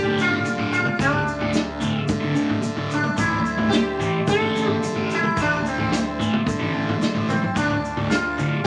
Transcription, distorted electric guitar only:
0.04 D2 A2 D3
0.18 D2 A2 D3
0.45 muted distorted electric guitar stroke
0.58 D2 A2 D3
0.85 muted distorted electric guitar stroke
0.99 D2 A2 D3
1.40 D2 A2 D3
1.53 muted distorted electric guitar stroke
1.80 D2 A2 D3
2.20 D2 A2 D3
2.34 D2 A2 D3
2.61 muted distorted electric guitar stroke
2.76 D2 A2 D3
3.04 muted distorted electric guitar stroke
3.17 A2 E3 A3
3.57 A2 E3 A3
3.71 muted distorted electric guitar stroke
3.99 A2 E3 A3
4.40 A2 E3 A3
4.54 A2 E3 A3
4.83 muted distorted electric guitar stroke
4.96 A2 E3 A3
5.24 muted distorted electric guitar stroke
5.38 A2 E3 A3
5.79 A2 E3 A3
5.93 muted distorted electric guitar stroke
6.19 A2 E3 A3
6.59 A2 E3 A3
6.74 A2 E3 A3
7.01 muted distorted electric guitar stroke
7.14 A2 E3 A3
7.41 muted distorted electric guitar stroke
7.54 D2 A2 D3
7.97 D2 A2 D3
8.10 muted distorted electric guitar stroke
8.39 D2 A2 D3

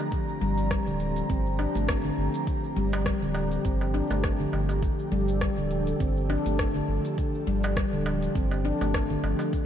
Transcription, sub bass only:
0.42 G1
0.87 D1
1.30 G1
1.75 G1
2.18 G1
2.77 G1
3.22 D1
3.65 G1
4.10 G1
4.53 G1
5.12 G1
5.58 D1
6.00 G1
6.46 G1
6.88 G1
7.47 G1
7.93 D1
8.35 G1
8.81 G1
9.23 G1

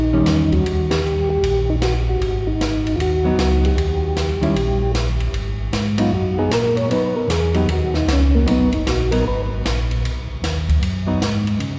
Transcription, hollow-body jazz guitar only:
0.13 D#3 G3 C#4
3.24 F#3 B3 D#4
4.41 D#3 G3 C#4 E4
5.98 F#3 B3 D#4
6.38 F#3 B3 D#4
6.91 F#3 B3 D#4
7.54 F#3 B3 D#4
8.46 F#3 B3 D#4
9.12 F#3 B3 D#4
11.07 F#3 B3 D#4

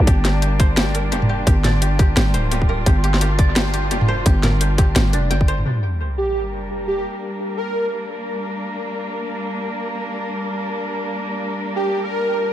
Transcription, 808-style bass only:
0.07 G1
1.12 F1
1.47 G1
2.17 G1
2.34 D1
2.86 G1
3.91 F1
4.26 G1
4.96 G1
5.13 F1
5.31 G1

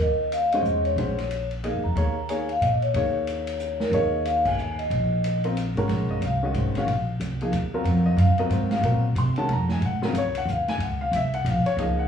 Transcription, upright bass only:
0.00 D#2
0.63 E2
0.96 A#1
1.74 D#2
1.85 E2
1.96 D#2
2.61 A#2
2.94 D#2
3.91 D#2
4.90 A#1
5.75 G#1
5.88 A#1
6.09 muted upright bass stroke
6.21 C2
6.54 G#1
6.87 A#1
7.20 C2
7.52 D#2
7.84 F2
8.17 F#2
8.36 muted upright bass stroke
8.50 G#2
8.83 A#2
9.15 C3
9.49 F2
9.81 G#2
10.02 muted upright bass stroke
10.13 C#2
10.45 D#2
10.78 C#2
11.12 C2
11.45 A#1
11.65 muted upright bass stroke
11.77 C#2

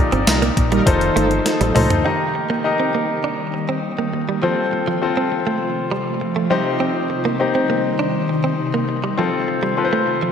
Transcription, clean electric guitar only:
0.12 C4
0.42 A#3
0.57 muted clean electric guitar stroke
0.72 G3
1.16 A3
1.46 muted clean electric guitar stroke
1.61 G3
1.76 A3
2.06 D#4
2.35 muted clean electric guitar stroke
2.50 A#3
2.65 muted clean electric guitar stroke
2.80 C4
2.95 A#3
3.24 D4
3.54 muted clean electric guitar stroke
3.69 C4
3.99 A#3
4.13 muted clean electric guitar stroke
4.29 G3
4.43 F3
4.73 muted clean electric guitar stroke
4.88 F3
5.17 C4
5.32 muted clean electric guitar stroke
5.47 A3
5.91 G3
6.21 muted clean electric guitar stroke
6.36 A3
6.51 G3
6.80 C4
7.10 muted clean electric guitar stroke
7.25 A#3
7.40 muted clean electric guitar stroke
7.55 C4
7.70 A#3
7.99 D4
8.29 muted clean electric guitar stroke
8.44 C4
8.74 A#3
8.89 muted clean electric guitar stroke
9.04 G3
9.19 F3
9.48 muted clean electric guitar stroke
9.63 G3
9.93 A3
10.08 muted clean electric guitar stroke
10.23 F3

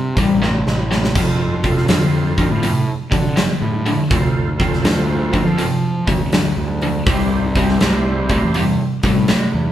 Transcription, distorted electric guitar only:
Already playing: C3 G3
0.17 C3 G3
0.42 C3 A3
0.91 C3 A3
1.16 F2 C3
1.64 F2 C3
1.89 F2 D3
2.38 F2 D3
2.63 F2 C3
3.11 F2 C3
3.36 F2 D3
3.86 F2 D3
4.11 F2 C3
4.60 F2 C3
4.85 F2 D3
5.33 F2 D3
5.58 F2 C3
6.08 F2 C3
6.33 F2 D3
6.82 F2 D3
7.07 C3 G3
7.56 C3 G3
7.81 C3 A3
8.29 C3 A3
8.55 C3 G3
9.03 C3 G3
9.28 C3 A3

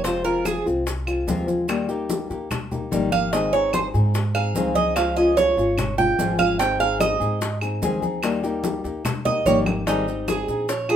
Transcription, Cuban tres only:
0.04 C5
0.24 A#4
0.46 G#4
3.12 F5
3.33 D#5
3.53 C#5
3.74 C5
4.35 F5
4.75 D#5
4.96 F5
5.17 D#5
5.37 C#5
5.98 G5
6.39 F5
6.59 G5
6.80 F5
7.00 D#5
9.25 D#5
9.46 C#5
9.87 D#4
10.28 G#4
10.69 C#5
10.90 G#4

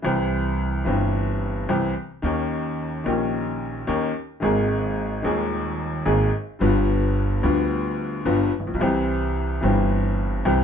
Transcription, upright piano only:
0.02 C2 C3 E3 G3 C4
0.06 G4
0.85 G1 G2 E3 G3 C4 G4
1.69 C2 C3 E3 G3 C4 G4
2.22 D#2 D#3 A#3 C#4 G4
3.04 A#1 A#2 D#3 A#3 C#4 G4
3.87 D#2 D#3 A#3 C#4 G4
4.40 G#1 G#2 D#3 G#3 A#3 G#4
5.22 D#1 D#2 D#3 G#3 A#3 G#4
6.05 G#1 G#2 D#3 G#3 A#3 G#4
6.59 G1 G2 D3 G3 B3 F4
7.41 D2 D3 G3 B3 F4
8.25 G1 G2 D3 G3 B3 F4
8.60 A1
8.67 A#1
8.75 B1
8.79 C2 C3 E3 G3 C4 G4
9.61 G1 G2 E3 G3 C4 G4
10.45 C2 C3 E3 G3 C4 G4

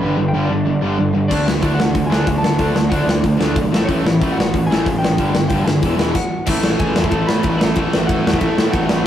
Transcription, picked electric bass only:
0.02 G1
0.18 G1
0.33 G1
0.49 G1
0.66 G1
0.83 G1
1.00 G1
1.15 G1
1.31 D2
1.48 D2
1.62 D2
1.81 D2
1.95 D2
2.13 D2
2.27 D2
2.46 D2
2.59 D2
2.75 D2
2.92 D2
3.05 D2
3.25 D2
3.39 D2
3.57 B1
3.71 A1
3.89 A1
4.04 A1
4.22 A1
4.39 A1
4.54 A1
4.70 A1
4.86 A1
5.03 A1
5.19 G1
5.35 G1
5.51 G1
5.66 G1
5.84 E1
5.98 E1
6.48 A1
6.64 A1
6.80 A1
6.98 E2
7.13 A1
7.29 A2
7.45 A1
7.63 A1
7.76 A1
7.95 A1
8.11 A1
8.26 E2
8.41 A1
8.58 A2
8.74 A1
8.91 A1

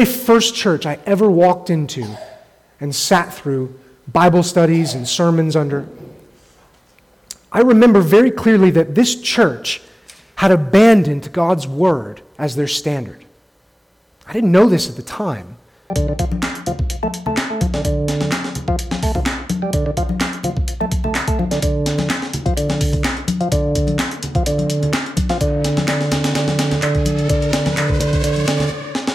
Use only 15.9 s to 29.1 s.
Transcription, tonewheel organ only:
15.96 D3
16.08 D3
16.19 F3
16.67 F3
17.03 A3
17.27 A3
17.50 A3
17.61 F3
17.74 D3
17.85 D3
18.68 F3
19.03 A3
19.15 F3
19.62 G3
19.74 D3
19.86 D3
19.97 F3
20.44 F3
20.81 A3
21.04 A3
21.28 A3
21.39 F3
21.51 D3
21.62 D3
22.46 F3
22.57 D3
23.41 F3
23.52 D3
24.36 F3
24.46 D3
25.30 F3
25.41 D3
25.88 D3
26.35 D3
26.83 D3
27.30 D3
27.53 D3
27.77 D3
28.00 D3
28.24 D3
28.47 D3

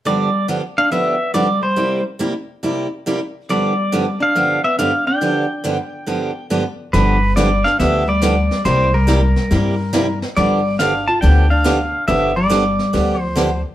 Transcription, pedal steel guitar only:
0.07 D5
0.78 F5
0.92 E5
1.34 D5
1.63 C5
3.50 D5
4.23 F5
4.64 E5
4.79 F5
5.07 G5
6.93 B4
7.36 D5
7.64 F5
7.80 E5
8.09 D5
8.65 C5
8.94 A#4
10.37 D5
10.79 F5
11.08 A5
11.21 G5
11.50 F5
12.08 E5
12.36 D5
13.21 C5

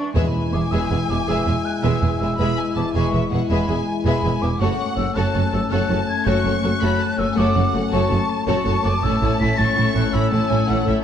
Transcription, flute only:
Already playing: C#6
0.16 B5
0.53 D6
0.71 E6
1.10 D6
1.29 E6
1.65 F#6
1.83 E6
2.19 E6
2.76 D6
2.95 C#6
3.50 B5
3.87 G#5
4.05 B5
4.42 D6
4.60 C#6
4.97 E6
5.15 F#6
5.53 E6
5.71 F#6
6.08 G#6
6.27 F#6
6.64 F#6
7.19 E6
7.38 D6
7.93 C#6
8.29 A5
8.47 C#6
8.84 D6
9.03 E6
9.40 B6
9.58 A6
9.95 F#6
10.13 E6

